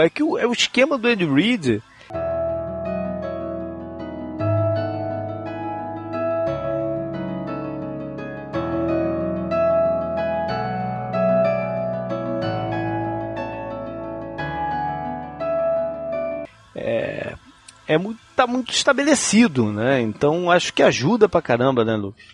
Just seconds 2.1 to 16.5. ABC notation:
X:1
M:6/8
L:1/16
Q:3/8=59
K:E
V:1 name="Harp"
[Gef]4 [Fd]2 [Ec]4 [DB]2 | [Ge]2 [Af]4 [Bg]4 [Ge]2 | [Ec]4 [DB]2 [CA]4 [B,G]2 | [Ec]2 [Fd]4 [Ge]4 [Bg]2 |
[K:A] [Af]4 [Ge]2 [Gd]4 [Ec]2 | [Af]2 [Bg]4 [ca]6 | [Bg]2 [Bf]4 [Ge]4 [Fd]2 |]
V:2 name="Harp"
[E,,,E,,E] B, G, F, G, B, A, B, G, B, G, B, | [G,,,G,,] E B, A, B, E D E B, E B, E | C,, C G, F, G, C B, C G, C G, C | [E,,,E,,] C G, F, G, C B, C G, C G, C |
[K:A] B,,, B, G, F, G, B, A, B, G, B, G, B, | A,,, C A, G, A, C B, C E C A, C | D,, D B, A, B, D C D B, D B, D |]